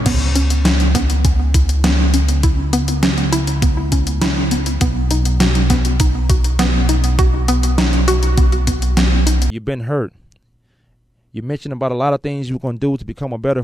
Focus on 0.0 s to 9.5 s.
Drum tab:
CC |x---------------|----------------|----------------|----------------|
HH |x-xxxxxxx-xxx-xx|x-xxxxxxx-xxx-xx|x-xxxxxxx-xxx-xx|x-xxxxxxxxxxx-xx|
SD |----o-o-----o---|----o-------o---|----o-o-----o---|----o-------o---|
BD |o-----o-o-o-----|o-------o-o-----|o-----o-o-o-----|o-------o-o-----|